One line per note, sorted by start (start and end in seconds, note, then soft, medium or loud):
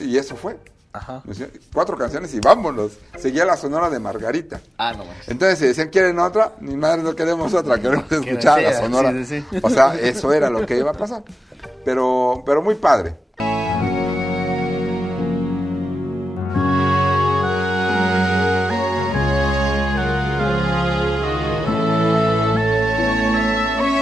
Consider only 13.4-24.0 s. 13.40 13.77 A1 medium
13.40 13.76 A2 medium
13.40 13.77 A2 medium
13.40 13.78 A3 soft
13.40 13.78 A3 medium
13.40 13.78 A3 soft
13.40 13.72 C#4 soft
13.40 13.78 C#4 soft
13.40 13.81 E4 medium
13.40 13.78 B4 soft
13.40 13.82 B4 soft
13.40 13.81 C#5 medium
13.40 13.81 E5 medium
13.40 13.81 G#5 medium
13.64 16.35 F#2 soft
13.68 16.52 F3 soft
13.73 16.44 C#4 soft
13.77 16.29 F#3 medium
13.77 16.33 A#3 medium
13.77 16.48 A#4 soft
13.77 15.85 A#4 medium
13.77 15.14 C#5 medium
13.77 15.17 F#5 medium
13.82 16.29 F#1 medium
13.82 15.13 F#2 medium
13.82 16.29 F#2 medium
15.18 16.51 F3 soft
15.18 16.51 C#4 soft
15.18 16.51 A#4 soft
16.36 19.08 F#2 medium
16.41 19.00 G#3 medium
16.45 20.35 C#4 medium
16.50 19.15 A#4 medium
16.55 17.84 F#2 medium
16.55 19.11 F#2 medium
16.55 17.41 C#3 medium
16.55 17.41 F#4 medium
16.55 19.10 G#4 medium
16.55 17.41 C#5 loud
17.43 18.72 F#3 medium
17.43 18.69 A#4 medium
17.43 18.72 F#5 loud
17.88 19.10 G#3 soft
17.88 19.10 C#4 soft
17.88 18.27 A#4 medium
17.88 19.11 A#4 medium
18.29 18.72 G#4 medium
18.70 19.14 A#3 medium
18.70 19.14 F#4 medium
18.70 19.14 C#5 medium
18.70 19.13 A#5 medium
18.96 21.62 C#3 medium
19.01 21.64 G#3 medium
19.06 21.66 G#4 medium
19.10 20.37 G#4 medium
19.10 21.61 C#5 medium
19.14 21.63 C#2 medium
19.14 20.36 C#2 medium
19.14 19.98 G#3 medium
19.14 21.63 F4 medium
19.14 19.97 C#5 medium
19.14 19.99 G#5 medium
19.97 20.40 F#3 medium
19.97 20.39 A#4 medium
19.97 20.41 F#5 medium
20.39 21.24 F3 medium
20.39 21.63 G#3 medium
20.39 21.67 G#4 medium
20.39 21.24 G#4 medium
20.39 21.64 C#5 soft
20.39 21.25 F5 medium
20.39 21.63 F5 medium
21.24 21.66 D#3 medium
21.24 21.67 F#4 medium
21.24 21.66 D#5 medium
21.49 24.01 A2 medium
21.58 24.01 E4 medium
21.62 24.01 C#4 medium
21.62 24.01 C#5 soft
21.67 24.01 A1 medium
21.67 22.93 A1 medium
21.67 22.55 E3 medium
21.67 22.97 A4 medium
21.67 22.55 A4 medium
21.67 22.58 E5 loud
22.56 23.80 A3 medium
22.56 23.81 C#5 medium
22.56 23.82 A5 loud
22.97 24.01 B3 soft
22.97 24.01 E4 medium
22.97 23.37 C#5 medium
22.97 24.01 C#5 medium
23.38 23.80 E5 medium
23.79 24.01 C#4 medium
23.79 24.01 C#5 medium
23.79 24.01 E5 medium
23.79 24.01 C#6 medium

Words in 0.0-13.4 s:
Y eso fue. Ajá. Cuatro canciones y vámonos. Seguía la sonora de Margarita. Ah, no manches. Entonces, si decían, ¿quieren otra? Ni madre, no queremos otra, queremos escuchar la sonora. sí, sí, sí. O sea, eso era lo que iba a pasar. Pero, pero muy padre,